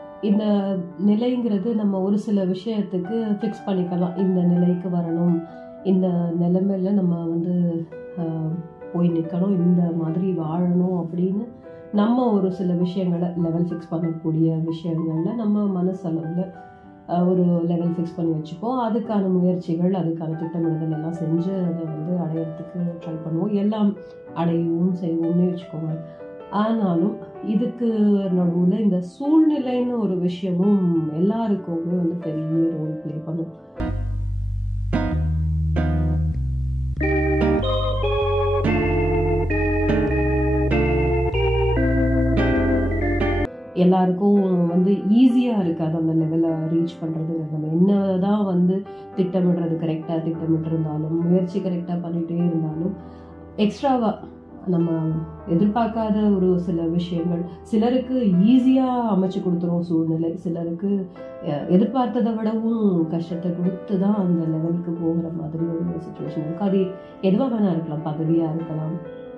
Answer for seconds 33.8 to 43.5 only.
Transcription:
33.87 G1
34.93 F3 B3 D#4
35.11 D#2
35.76 F3 B3 D#4
36.34 C2
36.97 C#2 D#4
37.03 G4
37.41 G3 A#3 D#4
37.59 G1 C5
37.64 D#5
37.93 C5
38.03 G#4 C#5
38.22 F#1
38.64 D#3 A3 D4 F4 A4
38.83 F1
39.50 D#4 G#4
39.89 D#3 A3 D4
40.08 C2 D#4 G#4
40.71 D#3 A3 D4 F4 A4
41.33 A#1 G4 A#4
41.76 C4 E4
42.37 G#3 C4 D4 E4 G4
42.56 F1
42.91 E4
43.01 D4 F4
43.20 G#3 D4 F4 G4

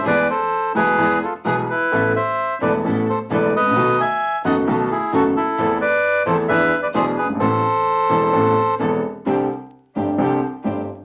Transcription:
0.00 D#2
0.05 E2 E3 G#3 B3 E4 G#4 B4 D5
0.30 A4 C5
0.75 B1 B2 E3 G#3 B3 E4 G#4 B4
0.98 E2 E3 G#3 B3 E4 G#4
1.23 F4 A4
1.45 B1 B2 E3 G#3 B3 E4 G#4 B4
1.70 E4 B4
1.91 A1 A2 E3 A3 B3 E4 A4
2.16 C5 E5
2.61 E1 E2 E3 A3 B3 E4 A4 B4 D5
2.84 A1 A2 E3 A3 B3 E4 A4
3.09 A4 C5
3.30 E1 E2 E3 A3 B3 E4 A4 B4 D5
3.56 G#1 B4 D#5
3.65 A1
3.71 A#1
3.75 B1 B2 D#3 A3 B3 D#4 F#4 A4
4.00 E5 G#5
4.44 F#1 F#2 D#3 A3 B3 D#4 F#4 A4 D#5 F#5
4.67 B1 B2 D#3 A3 B3 D#4 F#4 A4
4.91 E4 G#4
5.12 F#1 F#2 D#3 A3 B3 D#4 F#4 A4
5.36 E4 A4
5.57 E2 E3 A3 C4 E4 A4
5.81 B4 D5
6.25 E2 E3 A3 C4 E4 A4 C5
6.48 E2 E3 B3 D4 E4 G#4 B4 E5
6.83 B4 D5
6.94 B1 B2 E3 B3 D4 E4 G#4 C5
7.18 G#4 B4
7.24 F#1
7.29 G1
7.35 G#1
7.40 A1 A2 E3 B3 C4 A4 C5
8.08 E1 E2 E3 B3 C4 A4
8.32 A1 A2 E3 B3 C4 A4
8.78 E1 E2 E3 B3 C4 A4
9.26 C2 C3 D3 G3 C4 D4 G4
9.95 G1 G2 D3 G3 C4 D4 G4
10.18 C2 C3 D3 G3 C4 D4 G4
10.64 G1 G2 D3 G3 C4 D4 G4

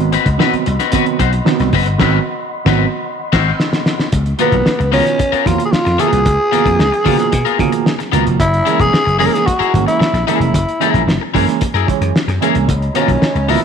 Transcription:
Already playing: G#1 D#5 F#5 B5 C6
0.00 closed hi-hat
0.13 C4 F#4 B4, closed hi-hat
0.26 C#2, kick, closed hi-hat
0.37 C3 D#3 F#3 B3 C4 F#4 B4, snare
0.54 muted slap bass stroke, closed hi-hat
0.66 C2, muted clean electric guitar stroke, closed hi-hat
0.79 C4 F#4 B4, snare, closed hi-hat
0.91 C3 D#3 F#3 B3 C4 F#4 B4, kick, closed hi-hat
1.06 muted clean electric guitar stroke, closed hi-hat
1.19 B1 C4 F#4 C5, kick, closed hi-hat
1.33 muted clean electric guitar stroke, closed hi-hat
1.44 C3 D#3 F#3 B3, muted clean electric guitar stroke, snare
1.60 C2, muted clean electric guitar stroke, snare, closed hi-hat
1.73 F#1 C4 F#4 B4, kick, open hi-hat
1.86 G1, muted clean electric guitar stroke, closed hi-hat
1.98 G#1 C3 D#3 F#3 B3 C4 F#4 B4, kick, snare, crash
2.65 G#1 C3 D#3 F#3 B3 C4 F#4 B4, kick, snare
3.32 G#1 C4 F#4 C5, kick, snare, crash
3.60 snare
3.73 snare
3.86 snare
4.00 snare
4.12 C#2, kick, closed hi-hat
4.26 closed hi-hat
4.38 B2 D#3 F3 A#3 B3 F4 A#4, closed hi-hat
4.52 B1, kick, closed hi-hat
4.66 muted clean electric guitar stroke, snare
4.79 C#2, muted clean electric guitar stroke, closed hi-hat
4.91 B2 D#3 F3 B3 C#4 F4 A#4, open hi-hat
5.06 muted clean electric guitar stroke, snare, closed hi-hat
5.18 muted clean electric guitar stroke, kick, closed hi-hat
5.32 B3 F4 A#4, muted slap bass stroke, closed hi-hat
5.45 E2 B2 D#3 F3 A#3 F4, kick, closed hi-hat
5.58 muted clean electric guitar stroke, closed hi-hat
5.65 G#4
5.72 F4, muted slap bass stroke, snare
5.85 F2, muted clean electric guitar stroke, snare, closed hi-hat
5.97 B2 D#3 F3 A#3 B3 F4 G#4 A#4, closed hi-hat
6.12 C2, muted clean electric guitar stroke, closed hi-hat
6.26 C#2, kick, closed hi-hat
6.51 B2 D#3 F3 A#3 B3 F4 A#4, closed hi-hat
6.66 F2, kick, closed hi-hat
6.79 C#2, muted clean electric guitar stroke, snare
6.92 muted clean electric guitar stroke, closed hi-hat
7.05 B2 C#3 D#3 F3 A#3 B3 F4 A#4, kick, open hi-hat
7.18 muted clean electric guitar stroke, snare, closed hi-hat
7.32 B2, muted clean electric guitar stroke, kick, closed hi-hat
7.45 B3 F4 A#4, closed hi-hat
7.58 B2 C#3 D#3 F3 A#3, muted clean electric guitar stroke, kick, closed hi-hat
7.72 muted clean electric guitar stroke, closed hi-hat
7.86 snare
7.99 muted clean electric guitar stroke, snare, closed hi-hat
8.12 C#2 B2 D#3 F3 A#3 B3 F4 A#4, closed hi-hat
8.26 F1, muted clean electric guitar stroke, closed hi-hat
8.40 F#1 E4, kick, closed hi-hat
8.54 closed hi-hat
8.65 C#3 E3 G#3 A#3 E4 G#4 A#4, closed hi-hat
8.80 E1 G#4, kick, closed hi-hat
8.93 muted clean electric guitar stroke, muted slap bass stroke, snare
9.05 F#1, muted clean electric guitar stroke, closed hi-hat
9.19 C#3 E3 G#3 A#3 E4 G#4 A#4, open hi-hat
9.27 A#4
9.32 G#4, muted clean electric guitar stroke, snare, closed hi-hat
9.46 F#4, muted clean electric guitar stroke, kick, closed hi-hat
9.59 E4 G#4 A#4, muted slap bass stroke, closed hi-hat
9.73 G#1 C#3 E3 G#3 A#3, muted clean electric guitar stroke, kick, closed hi-hat
9.87 E4, muted clean electric guitar stroke, closed hi-hat
10.00 muted clean electric guitar stroke, muted slap bass stroke, snare
10.13 A#1, muted clean electric guitar stroke, snare, closed hi-hat
10.26 C#3 E3 G#3 A#3 E4 G#4 A#4, closed hi-hat
10.40 F1, muted clean electric guitar stroke, closed hi-hat
10.54 F#1, kick, closed hi-hat
10.69 closed hi-hat
10.79 C#3 E3 G#3 A#3 E4 G#4 A#4, closed hi-hat
10.94 A#1, kick, closed hi-hat
11.07 F#1, muted clean electric guitar stroke, snare
11.21 muted clean electric guitar stroke
11.34 F#2 C#3 E3 G#3 A#3 E4 G#4 A#4, kick, open hi-hat
11.48 muted clean electric guitar stroke, snare, closed hi-hat
11.61 muted clean electric guitar stroke, kick, closed hi-hat
11.74 F#2 E4 G#4 A#4, closed hi-hat
11.86 C#3 E3 G#3 C#4, muted clean electric guitar stroke, kick, closed hi-hat
12.01 F#2, muted clean electric guitar stroke, closed hi-hat
12.16 snare
12.28 F#2, muted clean electric guitar stroke, snare, closed hi-hat
12.40 C#3 E3 G#3 A#3 E4 G#4 A#4, closed hi-hat
12.55 C2, muted clean electric guitar stroke, closed hi-hat
12.67 C#2 C#5 D#5 A#5 B5, kick, closed hi-hat
12.82 closed hi-hat
12.93 B2 D#3 F3 A#3 B3 C#4 F4 A#4, closed hi-hat
13.08 B1, kick, closed hi-hat
13.22 muted slap bass stroke, muted clean electric guitar stroke, snare
13.35 C#2, muted clean electric guitar stroke, closed hi-hat
13.47 B2 D#3 F3 A#3 B3 E4 F4 A#4, open hi-hat
13.61 muted clean electric guitar stroke, snare

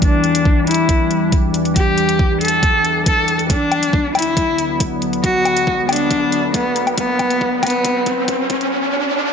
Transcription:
Already playing: E2 E3 G3 D4
0.02 D4, kick, closed hi-hat
0.24 closed hi-hat
0.35 closed hi-hat
0.45 kick
0.67 E4, closed hi-hat
0.71 closed hi-hat
0.74 closed hi-hat
0.89 kick, closed hi-hat
1.11 closed hi-hat
1.32 kick, closed hi-hat
1.54 closed hi-hat
1.65 closed hi-hat
1.76 G4, kick, closed hi-hat
1.98 closed hi-hat
2.09 closed hi-hat
2.19 kick
2.41 A4, closed hi-hat
2.45 closed hi-hat
2.48 closed hi-hat
2.63 kick, closed hi-hat
2.85 closed hi-hat
3.06 A4, kick, closed hi-hat
3.28 closed hi-hat
3.39 closed hi-hat
3.50 D2 D3 F#3 B3 D4, kick, closed hi-hat, riser
3.72 closed hi-hat, low woodblock
3.83 closed hi-hat
3.93 kick
4.15 E4, closed hi-hat, low woodblock
4.19 closed hi-hat
4.22 closed hi-hat
4.37 kick, closed hi-hat
4.58 closed hi-hat
4.80 kick, closed hi-hat
5.02 closed hi-hat
5.13 closed hi-hat
5.24 F#4, kick, closed hi-hat
5.45 closed hi-hat, low woodblock
5.57 closed hi-hat
5.67 kick
5.89 D4, closed hi-hat, low woodblock
5.93 closed hi-hat
5.96 closed hi-hat
6.11 kick, closed hi-hat
6.32 closed hi-hat
6.54 B3, kick, closed hi-hat
6.76 closed hi-hat
6.87 closed hi-hat, low woodblock
6.98 B3, kick, closed hi-hat
7.19 kick, closed hi-hat, low woodblock
7.30 closed hi-hat
7.41 kick
7.63 B3, kick, closed hi-hat, low woodblock
7.67 closed hi-hat
7.70 closed hi-hat
7.85 kick, closed hi-hat
8.06 kick, closed hi-hat
8.28 kick, closed hi-hat
8.50 kick, closed hi-hat
8.61 closed hi-hat

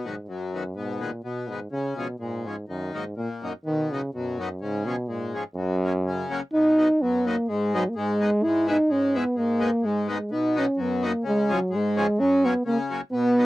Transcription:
Already playing: B2
0.05 G#2 D#3 F#3 B3
0.22 G#2
0.28 F#2
0.54 D#3 F#3 B3
0.75 G#2 B2
1.00 A#2 D#3 G#3 B3
1.24 B2
1.49 G#2 D#3 G#3 B3
1.71 C#3
1.96 B2 F3 G#3 C#4
2.20 G#2 A#2
2.46 G#2 F3 G#3 C#4
2.68 F#2 D#3
2.94 G#2 F#3 A#3 D#4
3.17 A#2
3.42 F#2 F#3 A#3 D#4
3.65 B2 D#3
3.91 C#3 F#3 B3 D#4
4.14 F#2 B2
4.39 F#2 F#3 B3 D#4
4.61 G#2 C#3
4.86 B2 F3 G#3 C#4
5.08 G#2 A#2
5.34 F3 G#3 C#4
5.55 F#2
5.83 F#3 A#3 C#4
6.06 C#3
6.30 F#3 A#3 C#4
6.53 B2 D#4
6.77 F#3 B3 D#4
7.01 F#2 B3
7.26 F#3 A#3 B3 D#4
7.48 G#2 G#3
7.74 F#3 G#3 B3 D#4
7.89 A#3
7.95 G#2 G#3
8.20 G#3 B3 D#4
8.43 G#2 E4
8.67 G#3 B3 D#4 E4
8.89 G#2 C#4
9.14 G#3 B3 E4
9.35 G#2 A#3
9.60 G#3 B3 D#4
9.82 G#2 G#3
10.08 G#3 B3 D#4
10.31 B2 D#4
10.55 F#3 B3 C#4 D#4
10.77 F#2
10.81 B3
11.02 F#3 A#3 B3 D#4
11.24 C#3 G#3
11.49 F3 G#3 C#4
11.53 F#3
11.70 G#2
11.75 G#3
11.96 F3 G#3 C#4
12.18 F#2 C#4
12.43 F#3 A#3 B3 C#4
12.65 C#3 A#3
12.90 F#3 A#3 C#4
13.12 B2 B3
13.38 F#3 B3 D#4

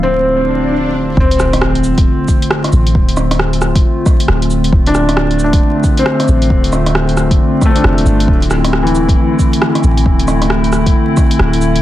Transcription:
Already playing: D1 D3 F3 A3 C4 E4 F4
0.03 C4
0.28 swell
1.17 D1 D3 A3 C4 F4, kick, sub drop
1.31 closed hi-hat
1.40 cross-stick, cabasa
1.53 cross-stick, closed hi-hat
1.61 cross-stick
1.75 closed hi-hat
1.84 cabasa
1.98 kick, closed hi-hat
2.28 kick, cabasa
2.42 closed hi-hat
2.51 cross-stick
2.64 cross-stick, closed hi-hat
2.73 A1, cabasa
2.87 closed hi-hat
2.95 D1, kick
3.09 closed hi-hat
3.17 cross-stick, cabasa
3.31 cross-stick, closed hi-hat
3.39 cross-stick
3.53 closed hi-hat
3.62 cross-stick, cabasa
3.75 kick, closed hi-hat
4.06 kick, cross-stick, cabasa
4.20 closed hi-hat
4.28 D1, cross-stick
4.42 closed hi-hat
4.51 cabasa
4.64 closed hi-hat
4.73 D1, kick
4.87 D4, closed hi-hat
4.95 cross-stick, cabasa
5.09 cross-stick, closed hi-hat
5.17 cross-stick
5.31 closed hi-hat
5.39 cabasa
5.44 D4
5.53 kick, closed hi-hat
5.84 kick, cabasa
5.97 C4, closed hi-hat
6.06 cross-stick
6.20 cross-stick, closed hi-hat
6.28 A1, cabasa
6.42 closed hi-hat
6.50 D1, kick
6.64 closed hi-hat
6.73 cross-stick, cabasa
6.86 cross-stick, closed hi-hat
6.95 cross-stick
7.09 closed hi-hat
7.17 cross-stick, cabasa
7.31 kick, closed hi-hat
7.61 kick, cross-stick, cabasa
7.65 A3
7.70 C4
7.76 D4, closed hi-hat
7.84 F1, cross-stick
7.97 D1, closed hi-hat
8.06 G1, cabasa
8.20 closed hi-hat
8.28 D1 A3 E4, kick
8.42 closed hi-hat
8.51 cross-stick, cabasa
8.64 cross-stick, closed hi-hat
8.73 cross-stick
8.83 E3, closed hi-hat
8.95 cabasa
9.09 kick, closed hi-hat
9.39 kick, cabasa
9.53 closed hi-hat
9.62 cross-stick
9.75 cross-stick, closed hi-hat
9.84 A1, cabasa
9.97 closed hi-hat
10.06 D1, kick
10.20 closed hi-hat
10.28 cross-stick, cabasa
10.42 cross-stick, closed hi-hat
10.50 cross-stick
10.64 closed hi-hat
10.73 cross-stick, cabasa
10.86 kick, closed hi-hat
11.17 kick, cross-stick, cabasa
11.31 closed hi-hat
11.39 D1, cross-stick
11.53 closed hi-hat
11.61 cabasa
11.76 closed hi-hat

